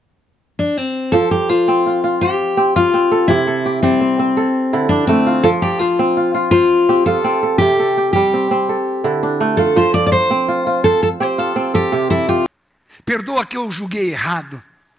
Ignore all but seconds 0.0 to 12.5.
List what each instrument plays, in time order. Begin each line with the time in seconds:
0.59 steel-string acoustic guitar D4
0.77 steel-string acoustic guitar C4
1.12 kora F3, steel-string acoustic guitar A4
1.31 steel-string acoustic guitar G4
1.49 steel-string acoustic guitar F4, kora C5
1.68 kora C4
1.86 kora F4
2.04 kora F4
2.21 steel-string acoustic guitar G4, kora C5
2.57 kora C4 G4
2.76 kora F4, steel-string acoustic guitar F4
2.94 kora C4
3.12 kora A4
3.28 kora C3, steel-string acoustic guitar E4
3.47 kora A4
3.66 kora G4
3.83 kora G3, steel-string acoustic guitar C4
4.01 kora C4
4.19 kora C4
4.37 kora A4
4.73 kora D3 E4
4.89 steel-string acoustic guitar D4, kora D4
5.07 kora A3, steel-string acoustic guitar C4
5.27 kora F4
5.43 kora F3, steel-string acoustic guitar A4
5.62 steel-string acoustic guitar G4, kora D5
5.79 steel-string acoustic guitar F4, kora C5
5.99 kora C4
6.17 kora F4
6.34 kora F4
6.51 steel-string acoustic guitar F4, kora C5
6.89 kora C4 G4
7.06 kora F4, steel-string acoustic guitar A4
7.24 kora C4
7.43 kora A4
7.58 kora C3, steel-string acoustic guitar G4
7.79 kora A4
7.97 kora G4
8.13 kora G3, steel-string acoustic guitar G4
8.34 kora C4
8.51 kora C4
8.69 kora A4
9.04 kora D3 E4
9.23 kora D4
9.41 kora A3
9.57 kora F4, steel-string acoustic guitar A4
9.76 kora F3, steel-string acoustic guitar C5
9.94 steel-string acoustic guitar D5, kora D5
10.06 steel-string acoustic guitar D5
10.12 steel-string acoustic guitar C5, kora C5
10.31 kora C4
10.48 kora F4
10.67 kora F4
10.84 steel-string acoustic guitar A4, kora C5
11.03 steel-string acoustic guitar A4
11.20 kora C4 G4, steel-string acoustic guitar C5
11.38 kora F4, steel-string acoustic guitar A4
11.56 kora C4
11.74 steel-string acoustic guitar G4, kora A4
11.92 kora C3
12.10 steel-string acoustic guitar E4, kora A4
12.29 steel-string acoustic guitar F4, kora G4